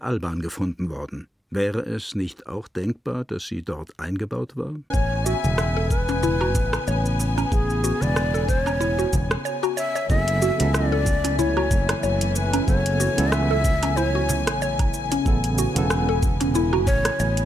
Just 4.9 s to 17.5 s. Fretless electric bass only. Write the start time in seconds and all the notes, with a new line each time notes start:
4.94 A1
5.44 E1
6.55 A1
6.88 A1
7.52 A1
8.02 E1
9.13 E1
10.10 F#1
10.60 C#2
11.71 F#1
12.04 F#1
12.68 F#1
13.18 C#2
14.47 A1
15.26 A1
15.76 E1
16.87 A1
17.20 A1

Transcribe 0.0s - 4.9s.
Alban gefunden worden. Wäre es nicht auch denkbar, dass sie dort eingebaut war?